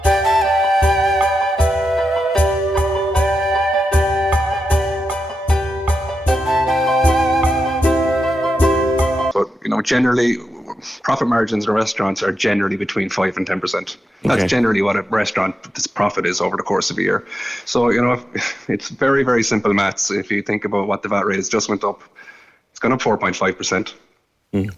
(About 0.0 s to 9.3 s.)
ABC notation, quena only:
X:1
M:4/4
L:1/16
Q:1/4=77
K:Gmix
V:1 name="Quena"
g a g6 e4 d4 | g4 g6 z6 | g a g6 e4 e4 |]